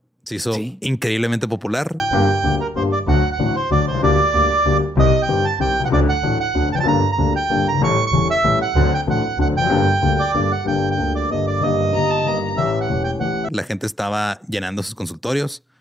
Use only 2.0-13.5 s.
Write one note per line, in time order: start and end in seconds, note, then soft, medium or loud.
2.00 2.55 G5 medium
2.12 2.25 G1 medium
2.12 2.25 G2 medium
2.12 2.25 D3 medium
2.12 2.25 G3 medium
2.12 2.26 A#3 medium
2.12 2.25 G4 medium
2.43 2.56 D2 soft
2.43 2.57 D2 soft
2.43 2.57 D3 soft
2.43 2.57 G3 soft
2.43 2.57 A#3 soft
2.43 2.57 G4 soft
2.61 2.67 A#4 medium
2.75 2.88 G1 medium
2.75 2.89 G1 soft
2.75 2.89 G2 soft
2.75 2.89 D3 soft
2.75 2.89 G3 soft
2.75 2.89 A#3 soft
2.75 2.89 G4 soft
2.75 2.83 C5 medium
2.92 2.99 D5 medium
3.07 3.20 D2 medium
3.07 3.20 D3 medium
3.07 3.20 F#3 medium
3.07 3.20 A3 soft
3.07 3.21 F#4 medium
3.07 3.30 F#5 medium
3.32 3.56 F#5 medium
3.38 3.52 A1 soft
3.38 3.52 A2 soft
3.38 3.52 D3 soft
3.38 3.52 F#3 soft
3.38 3.52 A3 soft
3.38 3.52 F#4 soft
3.56 3.70 C5 medium
3.70 3.83 D2 medium
3.70 3.84 D2 soft
3.70 3.84 D3 soft
3.70 3.84 F#3 soft
3.70 3.84 A3 soft
3.70 3.84 F#4 soft
3.70 3.86 D5 medium
3.86 4.01 C2 soft
3.86 4.02 C5 medium
3.90 3.94 B1 soft
3.90 3.98 C2 soft
3.99 4.02 C#2 medium
3.99 4.15 D2 medium
3.99 4.15 D3 medium
4.03 4.16 D2 medium
4.03 4.15 G3 medium
4.03 4.16 A#3 medium
4.03 4.16 G4 medium
4.03 4.77 D5 medium
4.34 4.47 D2 soft
4.34 4.47 D3 soft
4.34 4.47 G3 soft
4.34 4.47 A#3 soft
4.34 4.47 G4 soft
4.65 4.78 D2 soft
4.65 4.79 D2 soft
4.65 4.79 D3 medium
4.65 4.79 G3 soft
4.65 4.79 A#3 soft
4.65 4.79 G4 soft
4.96 5.09 C2 medium
4.96 5.10 C2 medium
4.96 5.10 C3 medium
4.96 5.10 D#3 medium
4.96 5.10 G3 medium
4.96 5.10 C4 medium
4.96 5.10 G4 medium
4.96 5.22 D#5 medium
5.22 5.45 G5 medium
5.28 5.41 G1 medium
5.28 5.42 G1 soft
5.28 5.42 G2 soft
5.28 5.42 D#3 soft
5.28 5.42 G3 soft
5.28 5.42 C4 soft
5.28 5.42 G4 soft
5.45 5.59 A5 medium
5.59 5.73 C2 soft
5.59 5.73 C3 soft
5.59 5.73 D#3 soft
5.59 5.73 G3 soft
5.59 5.73 C4 soft
5.59 5.73 G4 soft
5.59 5.82 G5 medium
5.75 5.90 C2 soft
5.80 5.83 B1 soft
5.84 5.88 C2 soft
5.84 5.91 C#2 medium
5.84 5.88 F#5 medium
5.91 6.04 D2 medium
5.91 6.05 D2 medium
5.91 6.05 D3 medium
5.91 6.05 F#3 medium
5.91 6.05 A3 medium
5.91 6.05 D4 medium
5.91 6.05 A4 medium
5.91 6.00 D5 medium
6.09 6.38 F#5 medium
6.23 6.36 A1 soft
6.23 6.37 A1 soft
6.23 6.36 A2 soft
6.23 6.36 F#3 soft
6.23 6.36 A3 soft
6.23 6.36 D4 soft
6.23 6.37 A4 soft
6.40 6.69 F#5 medium
6.55 6.68 D2 soft
6.55 6.68 D3 soft
6.55 6.68 F#3 soft
6.55 6.68 A3 soft
6.55 6.68 D4 soft
6.55 6.68 A4 soft
6.70 6.85 F1 soft
6.70 6.75 A5 medium
6.75 6.79 E2 soft
6.75 6.82 F2 soft
6.75 6.79 G5 medium
6.80 6.87 F#2 medium
6.80 6.87 A5 medium
6.86 6.99 G1 medium
6.86 7.00 G2 medium
6.86 6.99 G3 medium
6.86 6.99 A#3 medium
6.86 6.99 D4 medium
6.86 7.00 A4 medium
6.86 7.11 A#5 medium
7.12 7.33 A#5 medium
7.18 7.31 D2 medium
7.18 7.32 D2 soft
7.18 7.31 D3 soft
7.18 7.31 G3 soft
7.18 7.31 A#3 soft
7.18 7.32 D4 soft
7.18 7.32 A4 soft
7.36 7.67 G5 medium
7.50 7.63 G1 medium
7.50 7.63 G1 soft
7.50 7.63 G2 soft
7.50 7.63 G3 soft
7.50 7.63 A#3 soft
7.50 7.63 D4 soft
7.50 7.63 A4 soft
7.65 7.80 G1 soft
7.65 7.82 A#5 medium
7.69 7.73 F#1 soft
7.74 7.78 G1 soft
7.74 7.81 G#1 medium
7.81 7.94 A1 medium
7.81 7.95 A1 medium
7.81 7.95 A2 medium
7.81 7.95 G3 medium
7.81 7.95 C#4 medium
7.81 7.95 E4 medium
7.81 7.95 A4 medium
7.81 8.05 C#6 medium
8.06 8.28 C#6 medium
8.12 8.26 E1 medium
8.12 8.26 E1 soft
8.12 8.26 E2 soft
8.12 8.26 G3 soft
8.12 8.26 C#4 soft
8.12 8.26 E4 soft
8.12 8.27 A4 soft
8.31 8.59 E5 medium
8.43 8.57 A1 medium
8.43 8.58 A1 soft
8.43 8.58 A2 soft
8.43 8.58 G3 soft
8.43 8.58 C#4 soft
8.43 8.58 E4 soft
8.43 8.58 A4 soft
8.62 8.94 F#5 medium
8.75 8.89 D2 medium
8.75 8.89 D3 medium
8.75 8.89 F#3 medium
8.75 8.89 C4 medium
8.75 8.89 D4 medium
8.75 8.90 A4 medium
8.94 9.01 G5 medium
9.07 9.21 A1 soft
9.07 9.21 A2 soft
9.07 9.21 F#3 soft
9.07 9.21 C4 soft
9.07 9.21 D4 soft
9.07 9.21 A4 soft
9.07 9.39 F#5 medium
9.38 9.52 D2 soft
9.38 9.52 D3 medium
9.38 9.52 F#3 soft
9.38 9.52 C4 soft
9.38 9.52 D4 soft
9.38 9.53 A4 soft
9.38 9.48 F#5 medium
9.54 9.70 F1 soft
9.54 9.63 E2 soft
9.54 10.32 G5 medium
9.62 9.66 F2 soft
9.66 9.84 G1 medium
9.66 9.71 F#2 medium
9.66 9.84 G3 medium
9.66 9.84 A#3 medium
9.70 9.84 G1 medium
9.70 9.84 G2 medium
9.70 9.84 D4 medium
9.70 9.84 A4 medium
10.02 10.16 D2 soft
10.02 10.16 D3 soft
10.02 10.16 G3 soft
10.02 10.16 A#3 soft
10.02 10.16 D4 soft
10.02 10.16 A4 soft
10.20 10.52 D5 medium
10.34 10.48 G1 soft
10.34 10.48 G2 soft
10.34 10.48 G3 soft
10.34 10.48 A#3 soft
10.34 10.48 D4 soft
10.34 10.48 A4 soft
10.52 10.66 F#5 medium
10.64 10.97 G1 soft
10.64 10.97 G1 medium
10.64 10.96 G2 soft
10.64 10.94 G3 soft
10.64 10.96 A#3 soft
10.64 10.97 D4 soft
10.64 10.89 G5 medium
10.68 10.98 A4 soft
10.91 11.13 G5 medium
10.96 11.28 D2 soft
10.96 11.29 D2 soft
10.96 11.29 D3 soft
10.96 11.28 G3 soft
10.96 11.28 A#3 soft
10.96 11.29 D4 soft
10.96 11.29 A4 soft
11.16 11.30 D5 medium
11.29 11.61 G1 soft
11.29 11.61 G2 soft
11.29 11.60 G3 soft
11.29 11.61 A#3 soft
11.29 11.61 D4 soft
11.29 11.62 A4 soft
11.29 11.46 D#5 medium
11.47 11.63 D5 medium
11.60 11.92 G1 medium
11.60 11.92 G1 soft
11.60 11.92 G2 soft
11.60 11.91 D#3 soft
11.60 11.92 G3 soft
11.60 11.93 A#3 soft
11.60 11.93 G4 soft
11.60 12.38 D#5 medium
11.92 12.24 G1 soft
11.92 12.24 G2 soft
11.92 12.23 D#3 soft
11.92 12.24 G3 soft
11.92 12.25 A#3 soft
11.92 12.25 G4 soft
11.92 12.12 A#5 medium
12.10 12.29 A5 medium
12.24 12.55 G1 soft
12.24 12.56 G1 soft
12.24 12.56 G2 soft
12.24 12.55 D#3 soft
12.24 12.56 G3 soft
12.24 12.56 A#3 soft
12.24 12.57 G4 soft
12.24 12.50 A#5 medium
12.56 12.87 A1 medium
12.56 12.88 A1 soft
12.56 12.88 A2 soft
12.56 12.87 E3 soft
12.56 12.87 A3 soft
12.56 12.88 C#4 soft
12.56 12.89 G4 soft
12.56 12.79 E5 medium
12.81 13.03 F#5 medium
12.88 13.19 E1 soft
12.88 13.19 E2 soft
12.88 13.17 E3 soft
12.88 13.19 A3 soft
12.88 13.20 C#4 soft
12.88 13.20 G4 soft
13.04 13.11 G5 medium
13.19 13.49 A1 soft
13.19 13.49 A2 soft
13.19 13.49 E3 soft
13.19 13.49 A3 soft
13.19 13.49 C#4 soft
13.19 13.45 F#5 medium
13.23 13.49 G4 soft
13.44 13.49 E5 medium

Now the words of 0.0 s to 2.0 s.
Se hizo Sí. increíblemente popular.